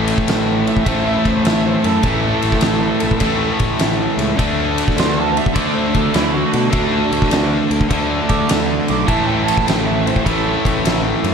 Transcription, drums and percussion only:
0.08 ride
0.18 kick
0.28 snare, ride
0.67 ride
0.77 kick
0.86 kick, ride
1.25 kick, ride
1.45 snare, ride
1.84 ride
2.03 kick, ride
2.42 ride
2.52 kick, snare
2.61 snare, ride
3.00 ride
3.11 kick
3.20 kick, ride
3.59 kick, ride
3.79 snare, ride
4.19 ride
4.39 kick, ride
4.78 ride
4.88 kick, snare
4.98 snare, ride
5.37 ride
5.46 kick
5.55 kick, ride
5.94 kick, ride
6.14 snare, ride
6.53 ride
6.73 kick, ride
7.12 ride
7.22 kick, snare
7.31 snare, ride
7.71 ride
7.81 kick
7.90 kick, ride
8.29 kick, ride
8.49 snare, ride
8.88 ride
9.08 kick, ride
9.48 ride
9.57 kick, snare
9.68 snare, ride
10.07 ride
10.16 kick
10.26 kick, ride
10.65 kick, ride
10.85 snare, ride
11.24 ride

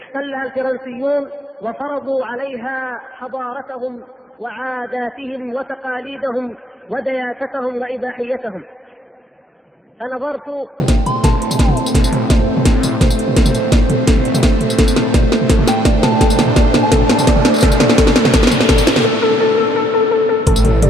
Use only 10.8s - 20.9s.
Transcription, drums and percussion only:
10.88 kick, snare, closed hi-hat
11.06 closed hi-hat, mid tom
11.24 kick, snare, closed hi-hat, mid tom
11.42 closed hi-hat
11.51 mid tom, tambourine
11.59 kick, snare, closed hi-hat
11.68 mid tom
11.77 closed hi-hat
11.86 tambourine
11.95 kick, snare, closed hi-hat, mid tom
12.04 tambourine
12.13 closed hi-hat, mid tom
12.30 kick, snare, closed hi-hat
12.39 mid tom
12.57 mid tom
12.65 kick, snare, closed hi-hat
12.83 closed hi-hat, mid tom, tambourine
13.01 kick, snare, closed hi-hat, mid tom
13.10 tambourine
13.19 closed hi-hat
13.28 mid tom
13.36 kick, snare, closed hi-hat
13.46 mid tom, tambourine
13.55 closed hi-hat, tambourine
13.72 kick, snare, closed hi-hat
13.90 closed hi-hat, mid tom
14.07 kick, snare, closed hi-hat
14.17 mid tom
14.25 closed hi-hat
14.35 mid tom, tambourine
14.43 kick, snare, closed hi-hat
14.61 closed hi-hat, mid tom
14.70 tambourine
14.79 kick, snare, closed hi-hat
14.88 tambourine
14.96 snare, closed hi-hat, mid tom
15.14 kick, snare, closed hi-hat, mid tom
15.32 snare
15.41 mid tom
15.50 kick, snare, closed hi-hat
15.59 mid tom
15.67 snare, closed hi-hat, tambourine
15.85 kick, snare, closed hi-hat, mid tom
16.03 snare, closed hi-hat, mid tom
16.21 kick, snare, closed hi-hat
16.30 mid tom, tambourine
16.33 mid tom
16.36 snare, closed hi-hat, mid tom
16.39 mid tom, tambourine
16.42 mid tom
16.45 mid tom
16.48 mid tom
16.56 kick, snare, closed hi-hat
16.74 snare, closed hi-hat, mid tom
16.92 kick, snare, closed hi-hat, mid tom
17.09 snare, closed hi-hat
17.19 mid tom, tambourine
17.27 kick, snare, closed hi-hat
17.36 mid tom
17.45 snare, closed hi-hat
17.54 tambourine
17.56 tambourine
17.58 tambourine
17.61 kick, snare, closed hi-hat, tambourine
17.67 mid tom
17.72 tambourine
17.80 snare, closed hi-hat, mid tom
17.90 snare
17.98 kick, snare, closed hi-hat
18.07 snare, mid tom
18.16 snare
18.25 snare, mid tom
18.34 kick, snare, closed hi-hat
18.43 snare
18.47 snare
18.51 closed hi-hat, mid tom, tambourine
18.61 snare
18.69 kick, snare, closed hi-hat, mid tom
18.78 tambourine
18.87 snare, closed hi-hat
18.96 snare, mid tom
20.47 kick, closed hi-hat
20.56 tambourine
20.65 closed hi-hat, mid tom
20.82 closed hi-hat, mid tom

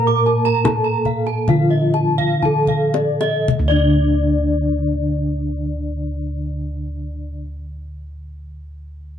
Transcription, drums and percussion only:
0.08 kendang slap
0.27 kendang slap
0.46 kendang slap
0.65 kendang high, kendang low
1.05 kendang slap, kendang low
1.26 kendang slap
1.48 kendang low
1.94 kendang slap
2.18 kendang low
2.42 kendang low
2.67 kendang low
2.94 kendang high
3.21 kendang high
3.48 kendang low

